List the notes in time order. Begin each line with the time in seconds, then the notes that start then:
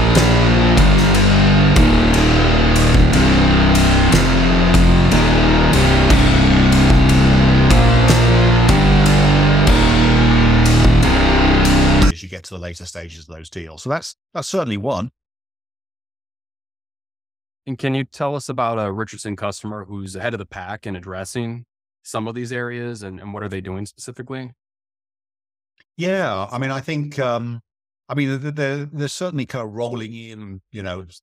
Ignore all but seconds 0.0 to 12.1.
Already playing: A#1 A#2 F3 A#3
0.15 snare, ride
0.77 G1 G2 D3 G3, kick, ride
0.97 snare
1.14 ride
1.76 D#1 D#2 A#2 D#3, kick, ride
2.14 ride
2.76 ride
2.94 kick
3.13 C1 C2 G2 C3, ride
3.75 ride
4.12 F1 F2 C3 F3, snare, ride
4.74 kick, ride
5.11 D#1 D#2 A#2 D#3, ride
5.73 C1 C2 G2 C3, ride
6.10 C1 C2 G2 C3, kick, crash
6.72 ride
6.90 kick
7.09 ride
7.70 A#1 A#2 F3 A#3, kick, ride
8.08 snare, ride
8.69 G1 G2 D3 G3, kick, ride
9.06 ride
9.67 D#1 D#2 A#2 D#3, kick, crash
10.66 ride
10.85 kick
11.03 C1 C2 G2 C3, ride
11.65 ride
12.02 kick, crash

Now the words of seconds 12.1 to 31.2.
as you get to the later stages of those deals. So that's that's certainly one. And can you tell us about a Richardson customer who's ahead of the pack in addressing some of these areas and, and what are they doing specifically? Yeah, I mean, I think um, I mean, they're, they're certainly kind of rolling in, you know,